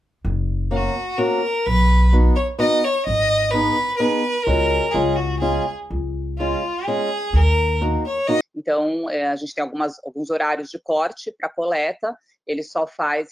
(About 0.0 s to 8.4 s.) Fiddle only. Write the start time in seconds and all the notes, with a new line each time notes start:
0.72 F#4
1.18 A#4
1.66 B4
2.36 C#5
2.59 D#5
2.84 C#5
3.05 D#5
3.51 B4
3.96 B4
4.44 A#4
4.91 G#4
5.16 F#4
5.39 G#4
6.38 F4
6.86 G#4
7.35 A#4
8.05 C#5
8.27 D#5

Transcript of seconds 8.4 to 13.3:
Então, é, a gente tem algumas, alguns horários de corte para coleta, ele só faz